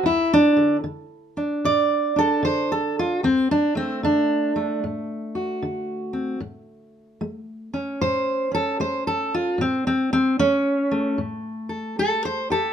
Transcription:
0.03 D2 E4
0.33 D4
0.57 D3
0.84 D3
1.37 D4
1.65 A2 D5
2.16 D4 A4
2.43 D3 C5
2.72 A4
2.99 F4
3.23 D2 C4
3.51 D4
3.75 A3 C4
4.03 D3 D4
4.56 A3
4.84 A2
5.35 F#4
5.62 D3
6.13 C4
6.40 A2
7.21 A3
7.74 C#4
8.01 A2 C5
8.51 C#4 A4
8.80 A3 C5
9.07 A4
9.34 F4
9.58 A2 C4
9.87 C4
10.13 C4
10.39 A3 C#4
10.91 A3
11.18 A2
11.69 A4
11.99 A3 A4
12.25 C5
12.50 G4 A4

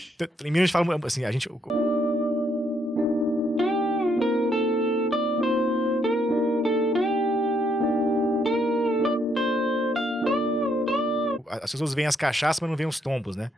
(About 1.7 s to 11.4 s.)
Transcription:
Already playing: D5
1.74 A#3 D4 D#4 F4 D5
1.82 G4
2.96 A#3 D4 D#4 G4 D5
3.59 G4
4.06 F4
4.17 A#3 C4 D#4 F4 C5
4.22 A#4
4.52 A4
5.12 D5
5.38 A#3 C4 D#4 F4 C5
5.43 C5
6.04 A#4
6.29 A#3 D4 D#4 F#4 D5
6.37 G4
6.65 A4
6.95 G4
7.80 A#3 D4 D#4 G4 D5
8.46 A#4
8.89 A4
8.99 A#3 D4 F4 A4 C#5
9.05 D5
9.37 C5
9.96 F5
10.21 A#3 D4 F4 A4 D5
10.26 D5
10.68 C5
10.88 D5
11.34 C5

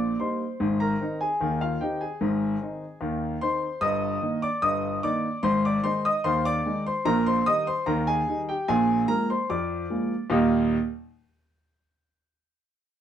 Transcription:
Already playing: A#1 A#2 D5 D6
0.20 G3 A#3 D#4 C5 C6
0.60 G#1 G#2
0.80 A#4 A#5
1.01 D#3 C4 D#4
1.21 G#4 G#5
1.41 D#2 D#3
1.61 F4 F5
1.81 D#3 C4 D#4 G4 G5
2.01 G#4 G#5
2.21 G#1 G#2
2.61 D#3 C4 D#4
3.01 D#2 D#3
3.41 D#3 C4 D#4 C5 C6
3.81 G1 G2 D#5 D#6
4.21 D#3 A#3 D#4
4.42 D5 D6
4.62 G1 G2 D#5 D#6
5.03 D#3 A#3 D#4 D5 D6
5.43 G#1 G#2 C5 C6
5.65 D5 D6
5.84 D#3 G#3 D#4 C5 C6
6.05 D#5 D#6
6.24 D#2 D#3 C5 C6
6.45 D5 D6
6.66 D#3 G#3 D#4
6.86 C5 C6
7.05 A#1 A#2 A#4 A#5
7.26 C5 C6
7.46 D#3 G3 D#4 D#5 D#6
7.67 C5 C6
7.86 D#2 D#3 A#4 A#5
8.07 G#4 G#5
8.27 D#3 G3 D#4
8.49 G4 G5
8.68 A#1 A#2 G#4 G#5
9.08 F3 G#3 A#3 A#4 A#5
9.30 C5 C6
9.50 F2 F3 D5 D6
9.90 F3 G#3 A#3
10.30 D#2 A#2 G3 A#3 D#4 G4 D#6

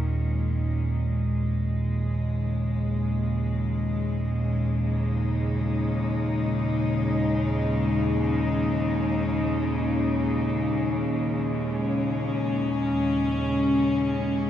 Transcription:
Already playing: D#2 A#2 D#3 G#3 C#4
1.71 D#2
1.93 C#3
4.81 D#4
11.42 C#4

